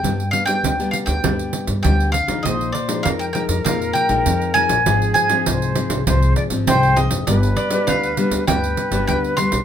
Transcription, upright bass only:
\new Staff \with { instrumentName = "Upright bass" } { \clef bass \time 4/4 \key g \phrygian \tempo 4 = 100 g,8 r8 d,8 r16 d,16 d,8 r16 g,16 d,8. f,16 | bes,,8 r8 f,8 r16 f,16 f,8 r16 bes,,16 f,8. bes,,16 | aes,,8 r8 c,8 r16 c,16 c,8 r16 aes,,16 c,8. fis,,16 | g,,8 r8 d,8 r16 d,16 d,8 r16 g,,16 d,8. b,,16 | }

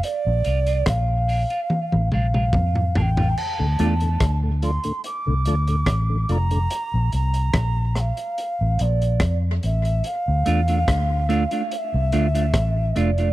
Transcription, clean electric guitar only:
\new Staff \with { instrumentName = "Clean electric guitar" } { \time 4/4 \key d \minor \tempo 4 = 72 r8 <bes d' f'>16 <bes d' f'>16 r8 <bes d' f'>16 <bes d' f'>16 r8 <bes d' f'>16 <bes d' f'>16 r8 <bes d' f'>16 <bes d' f'>16 | r8 <a d' f'>16 r2. r16 | r1 | r8 <a d' f'>16 <a d' f'>16 r8 <a d' f'>16 <a d' f'>16 r8 <a d' f'>16 <a d' f'>16 r8 <a d' f'>16 <a d' f'>16 | }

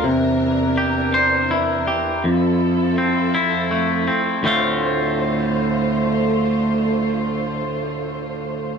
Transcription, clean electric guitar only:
\new Staff \with { instrumentName = "Clean electric guitar" } { \time 6/8 \key d \minor \tempo 4. = 54 c4 g'8 c''8 e'8 g'8 | f,4 c'8 e'8 a8 c'8 | <d, a, d a c' f'>2.~ | <d, a, d a c' f'>2. | }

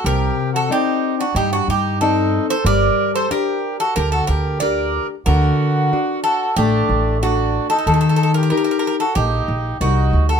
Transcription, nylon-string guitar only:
\new Staff \with { instrumentName = "Nylon-string guitar" } { \time 4/4 \tempo 4 = 92 c4 <c' ees' d''>4 g4 <c' ees' d''>4 | g4 <d' g' bes'>4 d4 <d' g' bes'>4 | d4 <d' fis'>4 a4 <d' fis' a'>4 | ees4 <ees' g' bes'>4 bes4 <g ees' bes'>4 | }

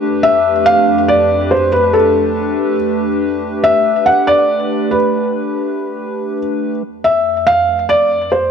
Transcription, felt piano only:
\new Staff \with { instrumentName = "Felt piano" } { \time 4/4 \key f \lydian \tempo 4 = 141 r8 e''4 f''4 d''4 c''8 | b'8 a'2 r4. | r8 e''4 ges''8 d''4. b'8~ | b'2. r4 |
r8 e''4 f''4 d''4 c''8 | }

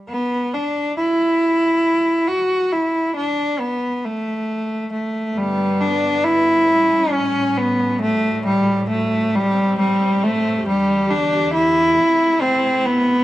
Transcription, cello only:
\new Staff \with { instrumentName = "Cello" } { \time 6/8 \key g \major \tempo 4. = 45 b8 d'8 e'4. fis'8 | e'8 d'8 b8 a4 a8 | g8 d'8 e'4 cis'8 b8 | a8 g8 a8 g8 g8 a8 |
g8 d'8 e'4 c'8 b8 | }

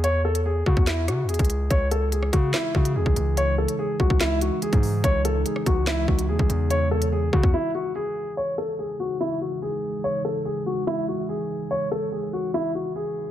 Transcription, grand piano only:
\new Staff \with { instrumentName = "Grand piano" } { \time 4/4 \key cis \minor \tempo 4 = 144 cis''8 a'8 gis'8 fis'8 e'8 fis'8 gis'4 | cis''8 a'8 gis'8 fis'8 e'8 fis'8 gis'4 | cis''8 a'8 gis'8 fis'8 e'8 fis'8 gis'4 | cis''8 a'8 gis'8 fis'8 e'8 fis'8 gis'4 |
cis''8 a'8 gis'8 fis'8 e'8 fis'8 gis'4 | cis''8 a'8 gis'8 fis'8 e'8 fis'8 gis'4 | cis''8 a'8 gis'8 fis'8 e'8 fis'8 gis'4 | cis''8 a'8 gis'8 fis'8 e'8 fis'8 gis'4 | }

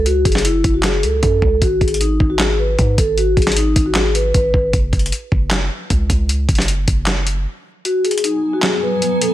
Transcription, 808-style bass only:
\new Staff \with { instrumentName = "808-style bass" } { \clef bass \time 4/4 \key gis \phrygian \tempo 4 = 154 cis,8 fis,,4 fis,,4 cis,8 fis,8 cis,8 | gis,,8 gis,,4 gis,,4. gis,8 gis,,8~ | gis,,8 gis,,4 gis,,4. gis,,8 gis,,8 | fis,,8 fis,,8 r8 fis,,4 r8 cis,8 cis,8~ |
cis,8 fis,,4 fis,,4. r4 | r1 | }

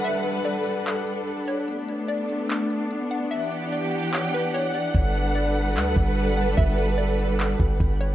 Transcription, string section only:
\new Staff \with { instrumentName = "String section" } { \time 4/4 \key g \lydian \tempo 4 = 147 << { <g a' b' fis''>1 | <a b>1 | <e g' fis''>1 | <g a' b'>1~ |
<g a' b'>1 | } \\ { d'1~ | d'1~ | d'1~ | d'1~ |
d'1 | } >> }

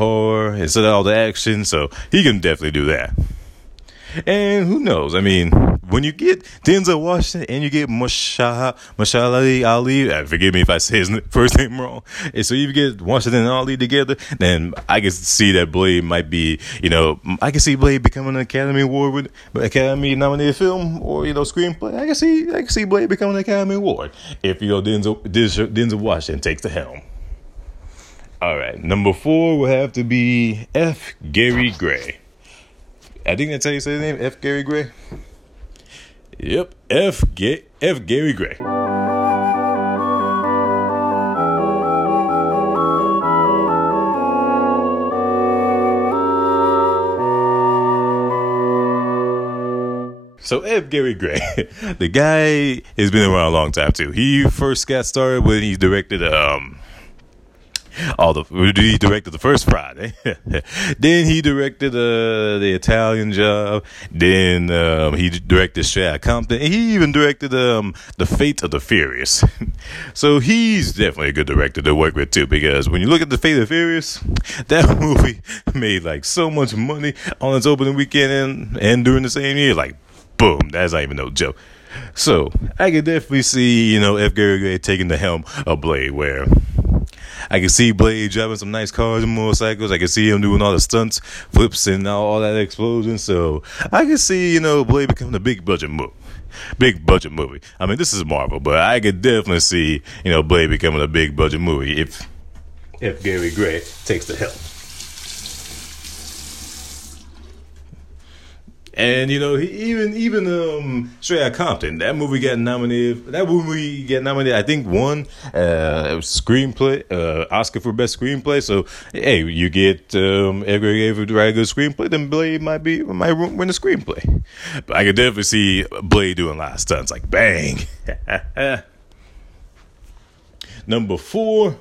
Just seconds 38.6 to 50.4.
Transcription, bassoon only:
\new Staff \with { instrumentName = "Bassoon" } { \clef bass \time 3/4 \key b \minor \tempo 4 = 64 g,4 g,4 g,4 | e,4 e,4 e,4 | eis,4 fis,4 fis,4 | b,2~ b,8 r8 | }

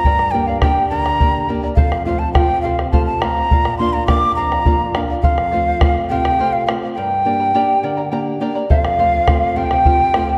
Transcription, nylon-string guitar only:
\new Staff \with { instrumentName = "Nylon-string guitar" } { \time 6/8 \key f \mixolydian \tempo 4. = 69 g,8 <bes d' g'>8 <bes d' g'>8 d8 <bes d' g'>8 <bes d' g'>8 | f,8 <a c' f'>8 <a c' f'>8 c8 <a c' f'>8 <a c' f'>8 | bes,8 <bes d' f'>8 <bes d' f'>8 f,8 <bes d' f'>8 <bes d' f'>8 | f,8 <a c' f'>8 <a c' f'>8 c8 <a c' f'>8 <a c' f'>8 |
g,8 <bes d' g'>8 <bes d' g'>8 d8 <bes d' g' g''>8 <bes d' g' d''>8 | f,8 <a c' f'>8 <a c' f'>8 c8 <a c' f'>8 <a c' f'>8 | }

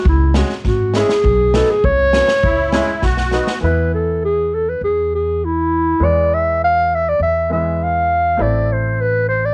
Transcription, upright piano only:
\new Staff \with { instrumentName = "Upright piano" } { \time 2/4 \tempo 4 = 101 r8 <gis cis' fis'>16 r8. <gis cis' e'>16 r16 | r8 <fis b dis'>16 r8. <fis b cis'>16 r16 | r8 <gis cis' e'>16 r8. <fis b dis'>16 r16 | <e b e'>2~ |
<e b e'>2 | <e gis b>2~ | <e gis b>8 <e gis b>4. | <a c' e'>2 | }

